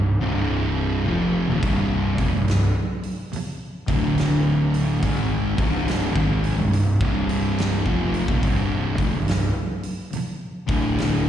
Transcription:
Already playing: C1
0.20 C1 C2 G2 C3
1.04 F1 F2 C3 F3
1.48 D#1 D#2 A#2
1.62 C1 C2 G2 C3, kick, open hi-hat
2.18 F1 F2 C3, kick, open hi-hat
2.32 C1 C2 G2
2.48 snare, open hi-hat
3.03 open hi-hat
3.33 muted distorted electric guitar stroke, muted fingered electric bass stroke, open hi-hat
3.87 D1 D2 A2 D3, kick, open hi-hat
4.18 snare, open hi-hat
4.74 open hi-hat
5.02 G#1 G#2 D#3 G#3, kick, open hi-hat
5.57 C1 C2 G2 C3, kick, open hi-hat
5.88 snare, open hi-hat
6.15 G#1 G#2 D#3 G#3, kick
6.44 open hi-hat
6.58 C1 C2 G2
6.73 open hi-hat
7.01 C1 C2 G2 C3, kick
7.29 open hi-hat
7.58 snare, open hi-hat
7.85 F1 F2 C3 F3, kick
8.14 open hi-hat
8.28 D#1 D#2 A#2, kick
8.42 C1 C2 G2 C3, kick, open hi-hat
8.97 F1 F2 C3, kick, open hi-hat
9.12 C1 C2 G2
9.28 snare, open hi-hat
9.83 open hi-hat
10.12 muted distorted electric guitar stroke, muted fingered electric bass stroke, open hi-hat
10.67 D1 D2 A2 D3, kick, open hi-hat
10.98 snare, open hi-hat

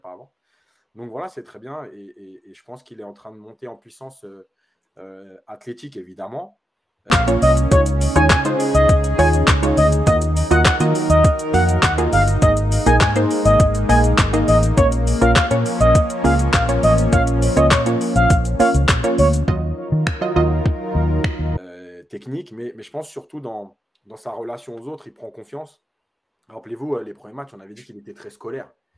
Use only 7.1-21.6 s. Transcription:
Already playing: A#3 C#4
7.12 A#1 F5, kick, snare, clap, closed hi-hat, shaker
7.27 A#3 C#4 F4 C#5, closed hi-hat, shaker
7.42 C2 D#5, open hi-hat, shaker
7.57 closed hi-hat, shaker
7.71 C#2 C#3 G#3 D#4 F4 G#4 C#5, kick, closed hi-hat, shaker
7.86 closed hi-hat, shaker
8.01 open hi-hat, shaker
8.16 D#2 G#3 D#4 F4 C#5 G#5, closed hi-hat, shaker
8.30 C#3 G#5, kick, snare, clap, closed hi-hat, shaker
8.45 G#3 D#4 F4 C5, closed hi-hat, shaker
8.60 open hi-hat, shaker
8.74 C#2 D#5, closed hi-hat, shaker
8.89 C#2, kick, closed hi-hat, shaker
9.04 closed hi-hat, shaker
9.19 D#2 G#3 D#4 F4 C#5 G#5, open hi-hat, shaker
9.33 closed hi-hat, shaker
9.47 C#2, kick, snare, clap, closed hi-hat, shaker
9.63 G#3 D#4 F4 C#5, closed hi-hat, shaker
9.77 D2 D#5, open hi-hat, shaker
9.92 closed hi-hat, shaker
10.07 D#2 D#3 F#3 A#3 F4 F#4 A#4 D#5, kick, closed hi-hat, shaker
10.22 closed hi-hat, shaker
10.37 open hi-hat, shaker
10.51 D#2 A#3 F4 F#4 D#5 F#5, closed hi-hat, shaker
10.65 F#5, kick, snare, clap, closed hi-hat, shaker
10.80 D#3 A#3 F4 F#4 D#5, closed hi-hat, shaker
10.95 open hi-hat, shaker
11.10 D#2 D#5, closed hi-hat, shaker
11.24 kick, closed hi-hat, shaker
11.39 closed hi-hat, shaker
11.54 F2 A#3 F#4 F5 F#5, open hi-hat, shaker
11.69 closed hi-hat, shaker
11.83 D#2 F#5, kick, snare, clap, closed hi-hat, shaker
11.98 A#3 F4 F#4 G#4, closed hi-hat, shaker
12.13 G1 F5, open hi-hat, shaker
12.28 closed hi-hat, shaker
12.42 G#1 G#3 A#3 D#4 G#4 D#5, kick, closed hi-hat, shaker
12.57 closed hi-hat, shaker
12.72 open hi-hat, shaker
12.86 A#1 A#3 D#4 G#4 D#5 G#5, closed hi-hat, shaker
13.00 G#2 G#5, kick, snare, clap, closed hi-hat, shaker
13.16 A#3 D#4 G#4 C5, closed hi-hat, shaker
13.31 open hi-hat, shaker
13.45 G#1 D#5, closed hi-hat, shaker
13.60 kick, closed hi-hat, shaker
13.75 closed hi-hat, shaker
13.89 A#1 A#3 D#4 G#4 D#5 G#5, open hi-hat, shaker
14.04 closed hi-hat, shaker
14.18 G#1, kick, snare, clap, closed hi-hat, shaker
14.33 A#3 D#4 G#4 D#5, closed hi-hat, shaker
14.48 A1 D#5, open hi-hat, shaker
14.63 closed hi-hat, shaker
14.77 A#1 F3 A#3 C#4 F4 C#5, kick, closed hi-hat, shaker
14.92 closed hi-hat, shaker
15.07 open hi-hat, shaker
15.21 A#1 A#3 C#4 F4 A#4 F5, closed hi-hat, shaker
15.36 F5, kick, snare, clap, closed hi-hat, shaker
15.51 A#2 A#3 C#4 F4 C#5, closed hi-hat, shaker
15.66 open hi-hat, shaker
15.80 A#1 D#5, closed hi-hat, shaker
15.95 kick, closed hi-hat, shaker
16.10 closed hi-hat, shaker
16.24 C#2 A#3 C#4 F4 G#4 F5, open hi-hat, shaker
16.39 closed hi-hat, shaker
16.53 A#1 F5, kick, snare, clap, closed hi-hat, shaker
16.68 A#3 C#4 F4 C#5, closed hi-hat, shaker
16.83 A1 D#5, open hi-hat, shaker
16.98 closed hi-hat, shaker
17.12 A#1 A#3 C#4 F4 C#5 F5, kick, closed hi-hat, shaker
17.27 closed hi-hat, shaker
17.42 open hi-hat, shaker
17.57 C#2 A#3 C#4 F4 C#5 D#5, closed hi-hat, shaker
17.71 A#2 C#5, kick, snare, clap, closed hi-hat, shaker
17.86 A#3 C#4 F4 C#5, closed hi-hat, shaker
18.01 open hi-hat, shaker
18.16 A#1 F5, closed hi-hat, shaker
18.30 A#1, kick, closed hi-hat, shaker
18.45 closed hi-hat, shaker
18.60 A#3 C#4 F4 C#5 F5, muted fingered electric bass stroke, open hi-hat, shaker
18.74 C#2, closed hi-hat, shaker
18.88 A#1, kick, snare, clap, closed hi-hat, shaker
19.04 A#3 C#4 F4 C#5, closed hi-hat, shaker
19.18 D2 C#5, open hi-hat, shaker
19.33 closed hi-hat, shaker
19.48 D#2 D#3 F#3 D#4 F4 A#4 D#5, kick
19.92 D#3
20.07 finger snap, kick
20.21 F#3 F4 D#5
20.36 D#2 F#3 F4 D#5
20.66 kick
20.95 D#2
21.24 finger snap, kick
21.39 D#2
21.54 F#1

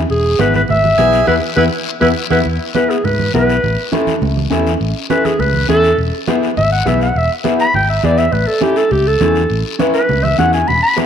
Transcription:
0.10 E1 G#4, high conga, long guiro
0.39 G#1 B3 E4 G#4 B4, high conga, short guiro
0.54 B4, high conga, short guiro
0.68 G#1 E5, high conga, low conga, long guiro
0.84 high conga
0.98 B1 B3 E4 G#4, high conga, short guiro
1.13 short guiro
1.27 E2 B3 E4 G#4 B4, high conga, long guiro
1.56 E2 B3 E4 G#4 B4, high conga, long guiro
2.01 E2 B3 E4 G#4 B4, high conga, long guiro
2.30 E2 B3 E4 G#4 B4, high conga, long guiro
2.45 E2, high conga, long guiro
2.75 B3 E4 G#4 B4, high conga, short guiro
2.90 G#4, short guiro
3.04 G#2 B4, high conga, low conga, long guiro
3.19 high conga
3.34 B1 B3 E4 G#4 B4, high conga, short guiro
3.49 short guiro
3.64 A1, high conga, low conga, long guiro
3.92 C#4 E4 A4, high conga, short guiro
4.07 high conga, short guiro
4.22 C#2, high conga, low conga, long guiro
4.37 high conga
4.50 E2 C#4 E4 A4, high conga, short guiro
4.67 short guiro
4.81 A1, high conga, long guiro
5.10 C#4 E4 A4 B4, high conga, short guiro
5.25 G#4, high conga, short guiro
5.39 C#2 B4, high conga, low conga, long guiro
5.53 high conga
5.68 E2 C#4 E4 A4, high conga, short guiro
5.84 short guiro
5.98 E1, high conga, long guiro
6.27 B3 E4 G#4, high conga, short guiro
6.43 short guiro
6.57 G#1 E5, high conga, low conga, long guiro
6.72 F#5
6.85 B1 B3 E4 G#4 E5, high conga, low conga, short guiro
7.01 F#5, short guiro
7.16 E1 E5, high conga, long guiro
7.44 B3 E4 G#4, high conga, short guiro
7.60 B5, short guiro
7.74 G#1 G5, high conga, low conga, long guiro
7.90 E5
8.03 E2 B3 E4 G#4 D5, high conga, short guiro
8.18 E5, short guiro
8.32 A1 B4, high conga, low conga, long guiro
8.47 A4
8.61 C#4 E4 G4 A4, high conga, short guiro
8.76 A4, short guiro
8.91 C#2 G4, high conga, low conga, long guiro
9.07 A4
9.21 E2 C#4 E4 G#4, high conga, low conga, short guiro
9.35 short guiro
9.50 A1, high conga, long guiro
9.79 C#4 E4 B4, high conga, short guiro
9.94 B4, short guiro
10.09 C#2, high conga, low conga, long guiro
10.23 E5, high conga
10.38 E2 C#4 E4 G#4 F#5, high conga, short guiro
10.53 G#5, short guiro
10.68 E1 B5, high conga, low conga, long guiro
10.83 B5
10.96 B3 E4 G#4, high conga, short guiro

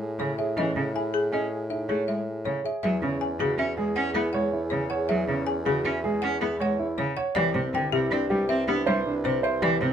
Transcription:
Already playing: A2
0.00 G#4
0.19 C#3 G#4 C#5
0.38 G#4 E5
0.57 E3 C#4 G#4 D#5
0.76 C#3 G#4
0.94 E4 G#4 G#5
1.14 G#4
1.32 C#4 G#4 D#5
1.52 G#4
1.70 D#4 G#4 E5
1.89 A3 G#4 C#5
2.08 G#3 G#4 E5
2.27 G#4
2.45 C#3 G#4 C#5
2.64 G#4 E5
2.83 E2 F#3 G#4 E5
3.02 C#3 C#4
3.21 G#5
3.40 C#3 F#4 G#4
3.58 C#4 E4 E5
3.77 G#3 G#4
3.96 C#4 F#5
4.15 B3 E4 G#4
4.33 G#3 C#5 F#5
4.53 E4
4.70 C#3 C#5
4.90 C#5 F#5
5.09 F#3 G#4 E5
5.28 C#3 C#4
5.47 G#5
5.66 C#3 F#4 G#4
5.85 C#4 E4 E5
6.04 G#3 G#4
6.22 C#4 F#5
6.41 B3 E4 G#4
6.60 G#3 C#5 F#5
6.79 E4
6.98 C#3 C#5
7.17 C#5 F#5
7.35 C2 E3 G4 B4 D5
7.54 C3 C4
7.73 D3 G5
7.92 C3 E4 G4
8.11 C4 D4 D5
8.30 G3 G4
8.49 C4 E5
8.68 B3 D4 G4
8.86 G3 C5 E5
9.05 D4
9.24 C3 C5
9.43 C5 E5
9.62 E3 G4 D5
9.81 C3 C4

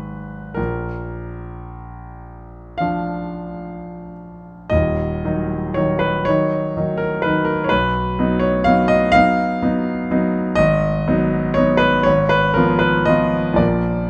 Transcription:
Already playing: G#1 F#3 G#3 D#4 B4
0.54 A#1 A#4
2.78 F3 D4 F5
4.70 D#1 D#2 D#5
5.25 D#3 F#3 D#4
5.74 D#3 F#3 D#4 C#5
5.99 B4
6.25 D#3 F#3 D#4 C#5
6.77 D#3 F#3 D#4
6.98 A#4
7.22 D#3 F#3 D#4 B4
7.45 A#4
7.64 C#5
7.69 B1 B4
8.19 F#3 B3 D#4
8.39 C#5
8.64 F#3 B3 D#4 F5
8.88 D#5
9.12 F#3 B3 D#4 F5
9.62 F#3 B3 D#4
10.11 F#3 B3 D#4
10.55 G#1 D#5
11.08 F#3 B3 D#4
11.54 F#3 B3 D#4 C#5
11.77 B4
12.03 G#1 C#5
12.29 B4
12.54 F3 B3 F4 A#4
12.79 B4
13.05 F3 B3 F4 D#5
13.54 A#1 F3 A#3 A#4 D5

